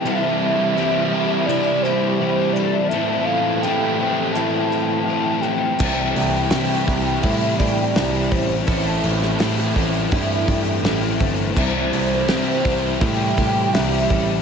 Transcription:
<<
  \new Staff \with { instrumentName = "Soft synth lead" } { \time 4/4 \key a \minor \tempo 4 = 83 e''2 d''8 c''8 c''8 d''8 | e''8 f''8 g''4 a''4 a''8 g''8~ | g''2 e''8 d''4 c''8~ | c''8 r2. r8 |
c''2 g''4 e''4 | }
  \new Staff \with { instrumentName = "Twelve-string acoustic guitar" } { \time 4/4 \key a \minor a'4 g'4 e'8 g'4 a'8 | a'4 g'4 e'8 g'4 a'8 | a'4 g'4 e'8 g'4 a'8 | a'4 g'4 e'8 g'4 a'8 |
a'4 g'4 e'8 g'4 a'8 | }
  \new Staff \with { instrumentName = "Overdriven electric guitar" } { \time 4/4 \key a \minor <c e g c' e'>4 <e g c' e'>8 <g c' e'>8 <c e g c' e'>4 <e g c' e'>4 | <a, e a c' e'>4 <e a c' e'>8 <a c' e'>8 <a, e a c' e'>4 <e a c' e'>4 | <c e g c' e'>4 <e g c' e'>8 <g c' e'>8 <c e g c' e'>4 <e g c' e'>4 | <a, e a c' e'>4 <e a c' e'>8 <a c' e'>8 <a, e a c' e'>4 <e a c' e'>4 |
<c e g c' e'>4 <e g c' e'>8 <g c' e'>8 <c e g c' e'>4 <e g c' e'>4 | }
  \new Staff \with { instrumentName = "Overdriven electric guitar" } { \clef bass \time 4/4 \key a \minor <c e g c' e'>1 | <a, e a c' e'>1 | <c e g c' e'>1 | <a, e a c' e'>1 |
<c e g c' e'>1 | }
  \new Staff \with { instrumentName = "Grand piano" } { \clef bass \time 4/4 \key a \minor r1 | r1 | c,8 c,8 c8 c,8 a,8 a,8 c,8 a,,8 | a,,8 a,,8 a,8 a,,8 g,8 g,8 a,,8 g,,8 |
c,8 c,8 c8 c,8 a,8 a,8 c,8 a,,8 | }
  \new DrumStaff \with { instrumentName = "Drums" } \drummode { \time 4/4 r4 r4 r4 r4 | r4 r4 r4 r4 | <cymc bd>8 hho8 <hho sn>8 <hho bd sn>8 <hho bd>8 <hho bd>8 <hho sn>8 <hho bd>8 | <hho bd>8 hho16 sn16 <hho sn>8 <hho bd>8 <hho bd>8 <hho bd>8 <hho sn>8 <hho bd>8 |
<cymc bd>8 hho8 <hho sn>8 <hho bd sn>8 <hho bd>8 <hho bd>8 <hho sn>8 <hho bd>8 | }
>>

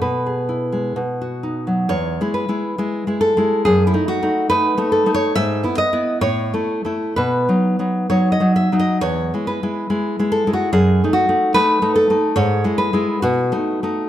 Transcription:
\new Staff \with { instrumentName = "Nylon-string guitar" } { \time 2/4 \key e \major \tempo 4 = 68 << { b'4. r8 | cis''8 b'4 a'8 | gis'16 e'16 fis'8 b'8 a'16 cis''16 | e''8 dis''8 cis''4 |
b'4 cis''16 dis''16 e''16 dis''16 | cis''8 b'4 a'16 fis'16 | gis'8 fis'8 b'8 a'8 | cis''8 b'8 fis'4 | } \\ { b,16 gis'16 e'16 gis16 b,16 fis'16 dis'16 fis16 | \tuplet 3/2 { e,8 <gis e'>8 <gis e'>8 <gis e'>8 <gis e'>8 <gis e'>8 } | \tuplet 3/2 { fis,8 <a dis'>8 <a dis'>8 <a dis'>8 <a dis'>8 <a dis'>8 } | \tuplet 3/2 { gis,8 <b e'>8 <b e'>8 a,8 <a e'>8 <a e'>8 } |
\tuplet 3/2 { b,8 <fis dis'>8 <fis dis'>8 <fis dis'>8 <fis dis'>8 <fis dis'>8 } | \tuplet 3/2 { e,8 <gis e'>8 <gis e'>8 <gis e'>8 <gis e'>8 <gis e'>8 } | \tuplet 3/2 { fis,8 <a dis'>8 <a dis'>8 <a dis'>8 <a dis'>8 <a dis'>8 } | \tuplet 3/2 { gis,8 <gis e'>8 <gis e'>8 b,8 <a dis'>8 <a dis'>8 } | } >> }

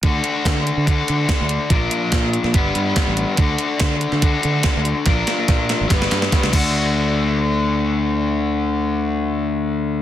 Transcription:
<<
  \new Staff \with { instrumentName = "Overdriven electric guitar" } { \time 4/4 \key d \major \tempo 4 = 143 <d d' fis' a'>2 <d d' fis' a'>2 | <bes, f bes d' f' bes'>2 <g b d' b'>2 | <d d' fis' a'>2 <d d' fis' a'>2 | <bes d' f' bes'>2 <g b d' b'>4. <d a d' fis'>8~ |
<d a d' fis'>1~ | <d a d' fis'>1 | }
  \new Staff \with { instrumentName = "Fingered electric bass" } { \clef bass \time 4/4 \key d \major d,8 r8 d8. d8. d8 r16 d,8 r16 | bes,,8 r8 bes,8. bes,16 g,,8 g,8 r16 a,,8 r16 | d,8 r8 d8. d8. d8 r16 d,8 r16 | bes,,8 r8 bes,8. gis,,16 g,,8 g,8 r16 cis,16 d,8~ |
d,1~ | d,1 | }
  \new DrumStaff \with { instrumentName = "Drums" } \drummode { \time 4/4 <hh bd>8 hh8 <hh bd sn>8 hh8 <hh bd>8 hh8 <hh bd sn>8 hh8 | <hh bd>8 hh8 <hh bd sn>8 hh16 sn16 <hh bd>8 hh8 <hh bd sn>8 hh8 | <hh bd>8 hh8 <hh bd sn>8 hh16 sn16 <hh bd>8 hh8 <hh bd sn>8 hh8 | <hh bd sn>8 <hh sn>8 <hh bd sn>8 <hh sn>8 <hh bd sn>16 sn16 <hh sn>16 sn16 <hh bd sn>16 sn16 <cymc bd>8 |
r4 r4 r4 r4 | r4 r4 r4 r4 | }
>>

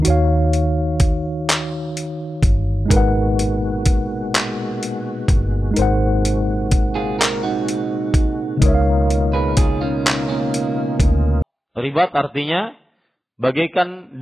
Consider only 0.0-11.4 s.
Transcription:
<<
  \new Staff \with { instrumentName = "Tine electric piano" } { \time 6/8 \key gis \dorian \tempo 4. = 42 <dis dis' fis' cis'' eis''>2. | <gis dis' ais' b' fis''>2. | <gis dis' ais' bis' fis''>2. | <cis gis dis' ais' cis'' e'' eis''>2. | }
  \new Staff \with { instrumentName = "Clean electric guitar" } { \time 6/8 \key gis \dorian r2. | r2. | r4 r16 <eis' gis'>16 <fis' ais'>16 <dis' fis'>4~ <dis' fis'>16 | r8. <gis' b'>16 <eis' gis'>16 <cis' eis'>8 <ais cis'>4~ <ais cis'>16 | }
  \new Staff \with { instrumentName = "Tonewheel organ" } { \clef bass \time 6/8 \key gis \dorian << { r2. | <ais, gis fis'>2.~ | <ais, gis fis'>2. | <b, ais eis'>2. | } \\ { r2. | b,2. | bis,2. | dis'2. | } >> }
  \new Staff \with { instrumentName = "Fingered electric bass" } { \clef bass \time 6/8 \key gis \dorian dis,2~ dis,8 g,,8 | gis,,2~ gis,,8 g,,8 | gis,,2~ gis,,8 bis,,8 | cis,2~ cis,8 d,8 | }
  \new DrumStaff \with { instrumentName = "Drums" } \drummode { \time 6/8 hh8 hh8 <hh bd>8 <hc hh>8 hh8 <hh bd>8 | <hh bd>8 hh8 <hh bd>8 <hc hh>8 hh8 <hh bd>8 | hh8 hh8 <hh bd>8 <hc hh>8 hh8 <hh bd>8 | <hh bd>8 hh8 <hh bd>8 <hc hh>8 hh8 <hh bd>8 | }
>>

